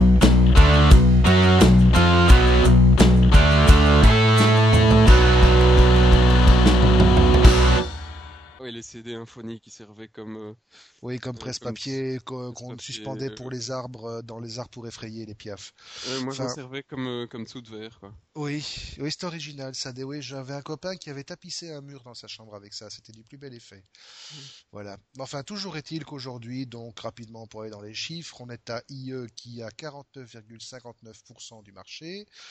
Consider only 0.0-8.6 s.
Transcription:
Already playing: fingered electric bass B1, distorted electric guitar B2 F#3
0.22 fingered electric bass B1, distorted electric guitar B2 F#3, snare, ride, shaker
0.55 fingered electric bass D2, distorted electric guitar D3 A3 D4, kick, ride, shaker
0.74 shaker
0.91 fingered electric bass B1, distorted electric guitar B2 F#3, kick, ride, shaker
1.24 fingered electric bass F#2, distorted electric guitar F#3 C#4 F#4, ride, shaker
1.43 shaker
1.59 fingered electric bass B1, distorted electric guitar B2 F#3, snare, ride, shaker
1.78 shaker
1.93 fingered electric bass F2, distorted electric guitar F3 C4 F4, ride, shaker
2.28 fingered electric bass B1, distorted electric guitar B2 F#3 B3, kick, ride, shaker
2.47 shaker
2.64 fingered electric bass B1, distorted electric guitar B2 F#3, ride, shaker
2.98 fingered electric bass B1, distorted electric guitar B2 F#3, snare, ride, shaker
3.16 shaker
3.32 fingered electric bass D2, distorted electric guitar D3 A3 D4, kick, ride, shaker
3.51 shaker
3.67 fingered electric bass D2, distorted electric guitar D3 A3 D4, kick, ride, shaker
3.86 shaker
4.03 fingered electric bass A2, distorted electric guitar A3 E4 A4, kick, ride, shaker
4.38 snare, shaker
4.56 shaker
4.73 mid tom, shaker
4.90 floor tom, shaker
5.05 fingered electric bass B1, distorted electric guitar B2 F#3 B3, kick, crash, shaker
5.09 distorted electric guitar D4
5.43 kick, crash
5.61 crash
5.78 kick, crash
5.96 crash
6.12 kick, crash
6.30 crash
6.47 kick, crash
6.66 snare
6.82 high tom
7.00 mid tom
7.17 mid tom
7.34 floor tom
7.43 fingered electric bass B1, distorted electric guitar B2 F#3 B3, kick, snare, crash
7.47 distorted electric guitar D4

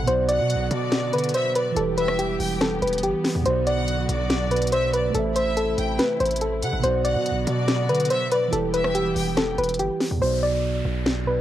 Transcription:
0.03 tine electric piano B2 B3
0.07 808-style bass B1, string section D3 F#3 B3 F#4, tine electric piano F#4, synth pluck C5, closed hi-hat
0.12 tine electric piano D5
0.28 synth pluck D5, violin section F#5, closed hi-hat
0.39 808-style bass B2
0.50 closed hi-hat
0.55 808-style bass B1
0.71 808-style bass B2, violin section D5, closed hi-hat
0.92 snare, closed hi-hat
1.13 808-style bass D3, synth pluck B4, closed hi-hat
1.18 closed hi-hat
1.24 closed hi-hat
1.29 closed hi-hat
1.34 synth pluck C5, violin section E5, closed hi-hat
1.55 synth pluck B4, violin section D5, closed hi-hat
1.72 tine electric piano E3 E4
1.76 808-style bass E1, string section E3 G3 B3 G4, tine electric piano G4, synth pluck A4, closed hi-hat
1.81 tine electric piano B4
1.97 synth pluck B4, violin section E5, closed hi-hat
2.08 cross-stick
2.19 synth pluck G4, closed hi-hat
2.40 808-style bass E1, violin section G5, open hi-hat
2.61 synth pluck A4, cross-stick, snare, closed hi-hat
2.82 808-style bass E1, synth pluck B4, closed hi-hat
2.87 closed hi-hat
2.93 closed hi-hat
2.98 closed hi-hat
3.03 808-style bass G1, synth pluck G4, closed hi-hat
3.24 snare, open hi-hat
3.35 808-style bass E2
3.41 tine electric piano B2 B3
3.46 808-style bass B1, string section D3 F#3 F#4, tine electric piano F#4, synth pluck C5, closed hi-hat
3.50 tine electric piano D5
3.67 synth pluck D5, violin section F#5, closed hi-hat
3.88 closed hi-hat
4.09 808-style bass B1, violin section D5, closed hi-hat
4.30 snare, closed hi-hat
4.49 tine electric piano B2 B3 F#4, synth pluck B4, closed hi-hat
4.54 tine electric piano D5, closed hi-hat
4.62 closed hi-hat
4.67 closed hi-hat
4.72 synth pluck C5, violin section E5, closed hi-hat
4.93 synth pluck B4, violin section D5, closed hi-hat
5.10 tine electric piano A3 A4
5.15 808-style bass A1, string section C3 E3 A3 E4, synth pluck A4, tine electric piano C5, closed hi-hat
5.19 tine electric piano E5
5.36 synth pluck C5, violin section E5, closed hi-hat
5.57 synth pluck A4, closed hi-hat
5.78 808-style bass A1, violin section G5, closed hi-hat
5.99 synth pluck B4, snare, closed hi-hat
6.20 808-style bass A1, synth pluck C5, closed hi-hat
6.26 closed hi-hat
6.31 closed hi-hat
6.36 closed hi-hat
6.41 synth pluck A4, closed hi-hat
6.62 808-style bass C3, violin section F#5, closed hi-hat
6.73 808-style bass A1
6.79 tine electric piano B2 B3
6.83 808-style bass B1, string section D3 F#3 B3 F#4, tine electric piano F#4, synth pluck C5, closed hi-hat
6.88 tine electric piano D5
7.05 synth pluck D5, violin section F#5, closed hi-hat
7.15 808-style bass B2
7.26 closed hi-hat
7.31 808-style bass B1
7.47 808-style bass B2, violin section D5, closed hi-hat
7.68 snare, closed hi-hat
7.89 808-style bass D3, synth pluck B4, closed hi-hat
7.95 closed hi-hat
8.00 closed hi-hat
8.05 closed hi-hat
8.10 synth pluck C5, violin section E5, closed hi-hat
8.31 synth pluck B4, violin section D5, closed hi-hat
8.48 tine electric piano E3 E4
8.53 808-style bass E1, string section E3 G3 B3 G4, tine electric piano G4, synth pluck A4, closed hi-hat
8.57 tine electric piano B4
8.73 synth pluck B4, violin section E5, closed hi-hat
8.84 cross-stick
8.95 synth pluck G4, closed hi-hat
9.16 808-style bass E1, violin section G5, open hi-hat
9.37 synth pluck A4, cross-stick, snare, closed hi-hat
9.58 808-style bass E1, synth pluck B4, closed hi-hat
9.64 closed hi-hat
9.69 closed hi-hat
9.74 closed hi-hat
9.79 808-style bass G1, synth pluck G4, closed hi-hat
10.00 snare, open hi-hat
10.11 808-style bass E2
10.17 tine electric piano B2 B3
10.21 808-style bass B1, tine electric piano F#4, synth pluck C5, downlifter
10.26 tine electric piano D5
10.43 synth pluck D5
10.85 808-style bass B1
11.06 snare
11.25 tine electric piano B2 B3 F#4, synth pluck B4
11.30 tine electric piano D5

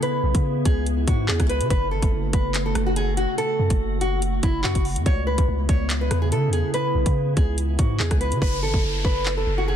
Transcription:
Already playing: ambient pad C#3 B3 E4
0.03 nylon-string guitar B4, closed hi-hat
0.24 808-style bass B1
0.35 808-style bass C#3, kick, closed hi-hat
0.65 808-style bass C#2, nylon-string guitar G#4, kick, closed hi-hat
0.86 closed hi-hat
1.08 808-style bass G#2, nylon-string guitar F#4, kick, closed hi-hat
1.28 808-style bass E2, nylon-string guitar G#4, clap
1.40 808-style bass C#2, kick, cross-stick, closed hi-hat
1.49 nylon-string guitar B4, closed hi-hat
1.61 808-style bass C#3, closed hi-hat
1.70 808-style bass F#1, ambient pad A3 F#4, nylon-string guitar B4, kick, closed hi-hat
1.91 808-style bass G#1, nylon-string guitar A4
2.02 808-style bass F#1, kick, closed hi-hat
2.12 808-style bass F#1
2.33 808-style bass F#1, nylon-string guitar B4, kick, closed hi-hat
2.54 clap, closed hi-hat
2.66 nylon-string guitar A4
2.75 808-style bass F#1, cross-stick, closed hi-hat
2.86 nylon-string guitar F#4
2.96 nylon-string guitar G#4, closed hi-hat
3.17 nylon-string guitar F#4, closed hi-hat
3.38 nylon-string guitar A4, closed hi-hat
3.59 808-style bass F#2
3.70 808-style bass F#1, kick, closed hi-hat
4.01 nylon-string guitar F#4, closed hi-hat
4.22 closed hi-hat
4.43 808-style bass F#1, nylon-string guitar E4, kick, closed hi-hat
4.64 808-style bass F#2, nylon-string guitar F#4, clap
4.75 808-style bass F#1, kick, closed hi-hat
4.85 open hi-hat
4.96 808-style bass F#2, closed hi-hat
5.06 808-style bass C#2, ambient pad C#3 B3 E4, nylon-string guitar C#5, kick, closed hi-hat
5.27 nylon-string guitar B4
5.38 808-style bass C#2, kick, closed hi-hat
5.48 808-style bass C#2
5.69 808-style bass C#2, nylon-string guitar C#5, kick, closed hi-hat
5.90 clap, closed hi-hat
6.01 nylon-string guitar B4
6.11 808-style bass E2, cross-stick, closed hi-hat
6.22 nylon-string guitar G#4
6.32 808-style bass C#3, nylon-string guitar A4, closed hi-hat
6.48 808-style bass E2
6.53 nylon-string guitar G#4, closed hi-hat
6.74 nylon-string guitar B4, closed hi-hat
6.95 808-style bass B1
7.06 808-style bass C#3, kick, closed hi-hat
7.37 808-style bass C#2, nylon-string guitar G#4, kick, closed hi-hat
7.58 closed hi-hat
7.79 808-style bass G#2, nylon-string guitar F#4, kick, closed hi-hat
8.00 808-style bass E2, nylon-string guitar G#4, clap
8.11 808-style bass C#2, kick, cross-stick, closed hi-hat
8.21 nylon-string guitar B4, closed hi-hat
8.32 808-style bass C#3, closed hi-hat
8.42 808-style bass F#1, nylon-string guitar B4, kick, downlifter
8.63 808-style bass G#1, nylon-string guitar A4
8.74 808-style bass F#1, kick
8.84 808-style bass F#1
9.05 808-style bass F#1, nylon-string guitar B4, kick
9.26 clap
9.37 nylon-string guitar A4
9.47 808-style bass F#1
9.58 nylon-string guitar F#4
9.68 nylon-string guitar G#4

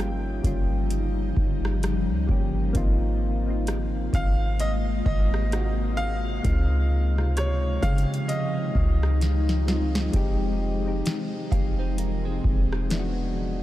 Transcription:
Already playing: 808-style bass G1, ambient pad C#3 F3 G3 D#4, synth keys G3 A#3 C#4 F4, grand piano G5
0.43 808-style bass G1, synth keys G3 A#3 C#4 F4, kick, closed hi-hat
0.90 closed hi-hat
1.37 808-style bass G1, kick
1.65 cross-stick
1.83 cross-stick, closed hi-hat
2.10 808-style bass C#2
2.27 808-style bass G1, synth keys G3 A#3 C#4 G4, kick
2.73 808-style bass G#1, ambient pad C3 G#3 A#3 F4, synth keys A#3 C4 D#4 F4, kick, closed hi-hat
3.47 synth keys A#3 C4 D#4 F4
3.67 cross-stick, closed hi-hat
4.13 808-style bass G#1, synth keys A#3 C4 D#4 F4, grand piano F5, kick, closed hi-hat
4.60 grand piano D#5, closed hi-hat
5.06 808-style bass G#1, grand piano D#5, kick
5.34 cross-stick
5.51 synth keys A#3 C4 D#4 F#4, cross-stick, closed hi-hat
5.97 grand piano F5
6.43 808-style bass C#2, ambient pad D#3 F3 G#3 D#4, synth keys G#3 C4 D#4 F4, kick, closed hi-hat
7.16 synth keys C3 G#3 D#4 F4, cross-stick
7.37 grand piano C#5, cross-stick, closed hi-hat
7.81 808-style bass C#3, synth keys G#3 C4 D#4 G4, grand piano F5, kick, closed hi-hat
7.98 closed hi-hat
8.14 closed hi-hat
8.28 grand piano D#5, closed hi-hat
8.75 808-style bass C#2, kick
9.03 cross-stick
9.21 snare, closed hi-hat
9.49 snare
9.66 synth keys G#3 C4 D#4 F4, snare
9.95 snare
10.12 808-style bass F1, ambient pad C3 G#3, synth keys G#3 C4 D#4 G4, kick, closed hi-hat
10.85 synth keys G#3 C4 D#4 G4
11.06 snare, closed hi-hat
11.51 808-style bass F1, synth keys G#3 C4 D#4 G4, clean electric guitar G#4 F5, kick, closed hi-hat
11.79 clean electric guitar D#4 C5
11.98 clean electric guitar A#4, closed hi-hat
12.25 clean electric guitar C4 G#4
12.44 808-style bass E1, kick
12.73 cross-stick
12.89 synth keys G#3 B3 D4 E4, snare, closed hi-hat
12.99 synth keys F#4

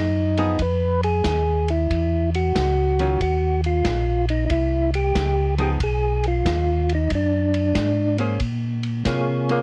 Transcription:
Already playing: tonewheel organ F#2 D#4
0.37 hollow-body jazz guitar F3 B3 D#4 G#4, ride
0.59 tonewheel organ F2 B4, kick, ride
1.03 tonewheel organ G#4, ride
1.24 tonewheel organ D#2, kick, snare, hi-hat pedal, ride
1.68 tonewheel organ E4, ride
1.89 tonewheel organ E2, kick, ride
2.34 tonewheel organ F#4, ride
2.55 tonewheel organ C#2, kick, snare, hi-hat pedal, ride
2.99 hollow-body jazz guitar D#3 F#3 C#4 F4, ride
3.20 tonewheel organ D#2 F#4, kick, ride
3.64 tonewheel organ F4, ride
3.85 tonewheel organ A#1, kick, snare, hi-hat pedal, ride
4.29 tonewheel organ D#4, ride
4.46 tonewheel organ D#4, ride
4.50 tonewheel organ C2 E4, kick
4.94 tonewheel organ G4, ride
5.15 tonewheel organ C#2, kick, snare, hi-hat pedal, ride
5.58 hollow-body jazz guitar F3 B3 D#4 G#4, tonewheel organ G4, ride
5.80 tonewheel organ B1 G#4, kick, ride
6.24 ride
6.28 tonewheel organ F4
6.45 tonewheel organ D#2, kick, snare, hi-hat pedal, ride
6.89 ride
6.95 tonewheel organ D#4
7.10 tonewheel organ F#2, kick, ride
7.15 tonewheel organ D4
7.54 ride
7.75 tonewheel organ G#2, kick, snare, hi-hat pedal, ride
8.18 hollow-body jazz guitar A#3 C#4 G#4 C5, ride
8.40 tonewheel organ A#2, kick, ride
8.83 ride
9.05 tonewheel organ C3 A#3 F4 G#4 C#5, kick, snare, hi-hat pedal, ride
9.49 hollow-body jazz guitar A#3 G#4 C5, tenor saxophone A#3, ride

